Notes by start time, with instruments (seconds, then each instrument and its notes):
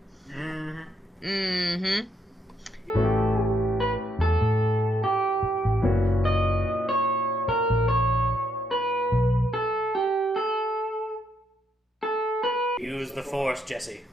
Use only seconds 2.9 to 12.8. Already playing: clean electric guitar A4
2.94 fingered electric bass A1, grand piano E3 A3 C#4 F#4
3.04 grand piano G4
3.42 clean electric guitar G4
3.80 clean electric guitar B4
4.19 fingered electric bass E2, clean electric guitar A4
4.41 fingered electric bass A2
5.04 clean electric guitar G4
5.43 muted fingered electric bass stroke
5.65 fingered electric bass A1
5.82 fingered electric bass F#1, grand piano A#2 E3 C#4 F#4
6.25 clean electric guitar D#5
6.89 clean electric guitar C#5
7.48 clean electric guitar A#4, muted fingered electric bass stroke
7.70 fingered electric bass A#1
7.88 clean electric guitar C#5
8.71 clean electric guitar B4
9.12 fingered electric bass B1
9.54 clean electric guitar A4
9.95 clean electric guitar G4
10.36 clean electric guitar A4
12.03 clean electric guitar A4
12.43 clean electric guitar B4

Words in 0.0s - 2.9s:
Mm-hmm. Mm-hmm.